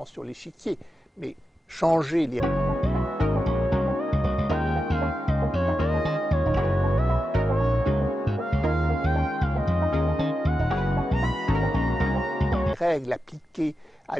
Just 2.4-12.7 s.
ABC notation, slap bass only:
X:1
M:4/4
L:1/16
Q:"Swing 16ths" 1/4=116
K:Ab
V:1 name="Slap bass" clef=bass
_G,,,3 _C,,2 z A,,,2 B,,,2 =C,,2 z D,, C,, D,, | E,,3 E,,2 z D,,2 F,,2 E,,2 E, z E,, E,,, | _G,,,3 _C,,2 z A,,,2 B,,,2 D,,2 z A,, z D,, | E,,3 E,,2 z D,,2 F,,2 E,,2 E, z E,, E,,, |
_G,,,3 _C,,2 z A,,,2 B,,,2 =C,,2 z D,, C,, D,, |]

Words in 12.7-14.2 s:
règles appliquées à